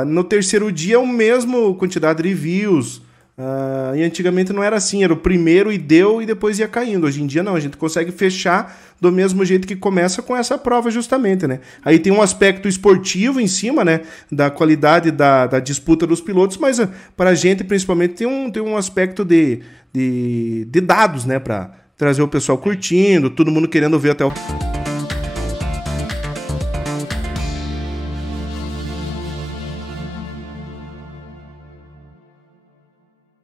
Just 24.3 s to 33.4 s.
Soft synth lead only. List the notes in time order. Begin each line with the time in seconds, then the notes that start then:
24.37 A5
24.62 F5
24.87 D5
25.12 D5
25.62 F5
25.87 E5
26.12 D5
26.37 C5
26.62 D5